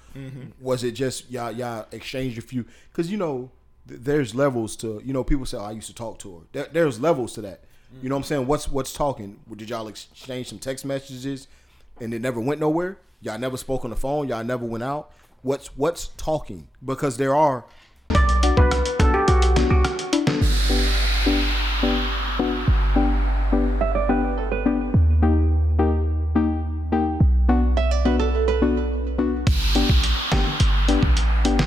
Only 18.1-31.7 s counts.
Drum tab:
HH |xxx-xxx-xxx-xxx-|----------------|----------------|----------------|
SD |----r-----o-r--o|----------------|----------------|----------------|
BD |o--o--o---------|----------------|----------------|----------------|

HH |----------------|x-x-x-x-x-x-x-x-|
SD |----------------|------o--------o|
BD |----------------|o--o-------o----|